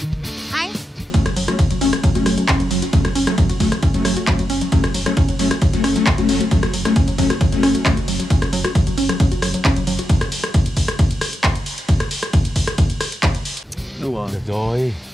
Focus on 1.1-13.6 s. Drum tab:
RD |xxxxxxxxxxxxxxxx|xxxxxxxxxxxxxxxx|xxxxxxxxxxxxxxxx|xxxxxxxxxxxxxxxx|
HH |xxoxxxoxxxoxxxox|xxoxxxoxxxoxxxox|xxoxxxoxxxoxxxox|xxoxxxoxxxoxxxox|
CP |------------x---|------------x---|------------x---|------------x---|
SD |-r-r---r--r-----|-r-r---r--r-----|-r-r---r--r-----|-r-r---r--r-----|
BD |o---o---o---o---|o---o-o-o---o---|o---o---o---o---|o---o-o-o---o---|

RD |xxxxxxxxxxxxxxxx|xxxxxxxxxxxxxxxx|xxxxxxxxxxxxxxxx|
HH |xxoxxxoxxxoxxxox|xxoxxxoxxxoxxxox|xxoxxxoxxxoxxxox|
CP |------------x---|------------x---|------------x---|
SD |-r-r---r--r-----|-r-r---r--r-----|-r-r---r--r-----|
BD |o---o---o---o---|o---o-o-o---o---|o---o-o-o---o---|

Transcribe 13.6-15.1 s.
Đủ rồi. Được rồi.